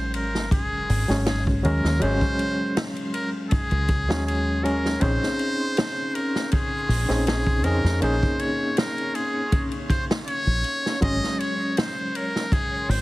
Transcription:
Already playing: F#3 G#3 C#4 C5 C6, sub drop
0.14 A#4, ride
0.35 snare
0.51 G#4, kick, ride
0.89 G#1, open hi-hat
1.08 G#1 F#3 G#3 C#4, snare
1.26 G#4, snare, ride
1.47 kick
1.63 D#2 F#3 G#3 C#4 A#4, ride
1.84 D#2, snare
2.00 G#1 F#3 G#3 C#4 C5, ride
2.21 kick
2.39 ride
2.77 snare, ride
2.96 ride
3.14 A#4, ride
3.51 G#4, kick, ride
3.71 C#2, ride
3.88 kick, ride
4.08 D#2 F#3 G#3 C#4, snare
4.27 G#4, ride
4.63 F#3 G#3 C#4 A#4, ride
4.86 snare
5.00 A#1 C4 C#4 D#4 G#4 C5, kick, ride
5.23 snare
5.39 ride
5.77 snare, ride
6.15 A#4, ride
6.36 snare
6.52 G#4, kick, ride
6.89 A#1, open hi-hat
7.09 A#1 C4 C#4 D#4 G#4, snare
7.27 G#4, snare, ride
7.47 kick
7.64 F2 C4 C#4 D#4 G#4 A#4, ride
7.84 F2, snare
8.01 A#1 A#3 C#4 D#4 G#4 C5, ride
8.23 kick
8.39 C#5, ride
8.77 A#4, snare, ride
8.98 ride
9.15 G#4, ride
9.52 kick, ride
9.71 ride
9.89 C5, kick, ride
10.11 snare
10.27 C#5, ride
10.47 A#1
10.64 ride
10.86 snare
11.01 G#1 F#3 G#3 C#4 D#5, kick, ride
11.24 snare
11.39 C#5, ride
11.77 C5, snare, ride
12.15 A#4, ride
12.36 snare
12.52 G#4, kick, ride
12.89 G#1 C5, open hi-hat

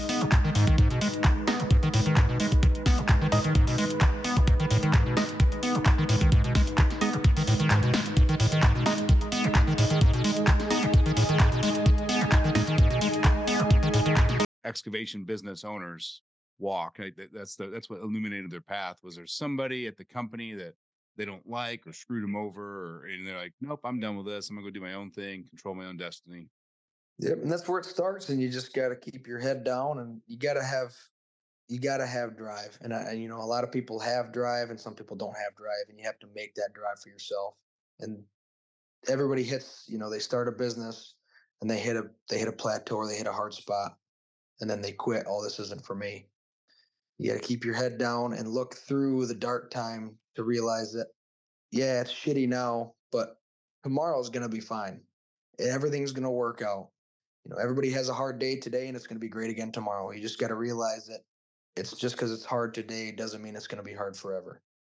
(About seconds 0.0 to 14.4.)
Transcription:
Already playing: G#3 D#4 D#5
0.09 B3, open hi-hat
0.21 G#2, closed hi-hat
0.32 G#2, kick, clap, closed hi-hat
0.44 D#3
0.55 G#2, open hi-hat
0.67 D#3, kick, closed hi-hat
0.78 G#2 B4, kick, closed hi-hat
0.90 B2, closed hi-hat
1.01 G#3, open hi-hat
1.14 closed hi-hat
1.24 D#3, kick, clap, closed hi-hat
1.47 G#3 B3 D#4 D#5, snare, open hi-hat
1.60 G#2, closed hi-hat
1.71 G#2, kick, closed hi-hat
1.83 D#3, closed hi-hat
1.94 A2, open hi-hat
2.06 D#3, closed hi-hat
2.17 G#2, kick, clap, closed hi-hat
2.29 B2
2.40 G#3, open hi-hat
2.52 kick, closed hi-hat
2.63 D#3, kick, closed hi-hat
2.75 closed hi-hat
2.86 B3, kick, snare, open hi-hat
2.98 G#2, closed hi-hat
3.09 G#2, kick, clap, closed hi-hat
3.21 D#3
3.32 A2 G#3 D#4 D#5, open hi-hat
3.44 D#3, closed hi-hat
3.55 G#2, kick, closed hi-hat
3.67 B2, open hi-hat
3.78 G#3, open hi-hat
3.90 closed hi-hat
4.01 D#3, kick, clap, closed hi-hat
4.24 B3, open hi-hat
4.37 G#2, kick, closed hi-hat
4.47 G#2, kick, closed hi-hat
4.60 D#3, closed hi-hat
4.71 A2, open hi-hat
4.83 D#3, closed hi-hat
4.94 G#2, kick, clap, closed hi-hat
5.06 B2
5.17 G#3 D#4 D#5, snare, open hi-hat
5.29 closed hi-hat
5.40 D#3, kick, closed hi-hat
5.52 closed hi-hat
5.63 B3, open hi-hat
5.75 G#2, closed hi-hat
5.86 G#2, kick, clap, closed hi-hat
5.98 D#3
6.09 A2, open hi-hat
6.21 D#3, kick, closed hi-hat
6.32 G#2, kick, closed hi-hat
6.44 B2, closed hi-hat
6.55 G#3, kick, snare, open hi-hat
6.67 closed hi-hat
6.78 D#3, kick, clap, closed hi-hat
6.90 snare, closed hi-hat
7.01 G#3 B3 D#4 D#5, open hi-hat
7.13 G#2, closed hi-hat
7.24 G#2, kick, closed hi-hat
7.37 D#3, open hi-hat
7.47 A2, open hi-hat
7.60 D#3, closed hi-hat
7.71 G#2, clap, closed hi-hat
7.83 B2, closed hi-hat
7.94 G#3, snare, open hi-hat
8.06 closed hi-hat
8.17 G#2 G#3 D#4 G#4 D#5, kick, closed hi-hat
8.29 D#3, closed hi-hat
8.37 A2 D#5, open hi-hat
8.52 D#3, closed hi-hat
8.63 G#2, kick, clap, closed hi-hat
8.75 B2
8.86 G#3 D#4 D#5, snare, open hi-hat
8.96 G#5, closed hi-hat
9.09 D#3, kick, closed hi-hat
9.21 closed hi-hat
9.32 B3, open hi-hat
9.44 G#2, closed hi-hat
9.55 G#2, kick, clap, closed hi-hat
9.67 D#3
9.78 A2, open hi-hat
9.90 D#3, closed hi-hat
10.01 G#2, kick, closed hi-hat
10.13 B2, closed hi-hat
10.24 G#3, open hi-hat
10.37 closed hi-hat
10.47 D#3, kick, clap, closed hi-hat
10.60 snare, closed hi-hat
10.70 G#3 B3 D#4 D#5, open hi-hat
10.83 G#2, closed hi-hat
10.94 G#2, kick, closed hi-hat
11.06 D#3, closed hi-hat
11.17 A2, open hi-hat
11.29 D#3, closed hi-hat
11.40 G#2, kick, clap, closed hi-hat
11.52 B2, closed hi-hat
11.63 G#3, open hi-hat
11.75 closed hi-hat
11.86 D#3, kick, closed hi-hat
11.98 closed hi-hat
12.09 B3, open hi-hat
12.21 G#2, closed hi-hat
12.32 G#2, kick, clap, closed hi-hat
12.44 D#3
12.55 A2 G#3 D#4 D#5, snare, open hi-hat
12.67 D#3, closed hi-hat
12.78 G#2, kick, closed hi-hat
12.90 B2, closed hi-hat
13.01 G#3, open hi-hat
13.14 closed hi-hat
13.24 D#3, kick, clap, closed hi-hat
13.47 B3, open hi-hat
13.60 G#2, closed hi-hat
13.71 G#2, kick, closed hi-hat
13.83 D#3, closed hi-hat
13.94 A2, open hi-hat
14.06 D#3, closed hi-hat
14.17 G#2, kick, clap, closed hi-hat
14.29 B2, snare, closed hi-hat
14.40 G#3 D#4 D#5, open hi-hat

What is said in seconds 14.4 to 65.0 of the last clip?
excavation business owners walk. That's the that's what illuminated their path. Was there somebody at the company that they don't like or screwed them over, or, and they're like, nope, I'm done with this. I'm gonna go do my own thing, control my own destiny. Yep, and that's where it starts. And you just got to keep your head down, and you got to have you got to have drive. And, I, you know, a lot of people have drive, and some people don't have drive, and you have to make that drive for yourself. And everybody hits, you know, they start a business and they hit a they hit a plateau or they hit a hard spot, and then they quit. Oh, this isn't for me. You got to keep your head down and look through the dark time to realize that, yeah, it's shitty now, but tomorrow's to be fine. Everything's to work out. You know, everybody has a hard day today and it's going to be great again tomorrow. You just got to realize that it's just because it's hard today doesn't mean it's going to be hard forever.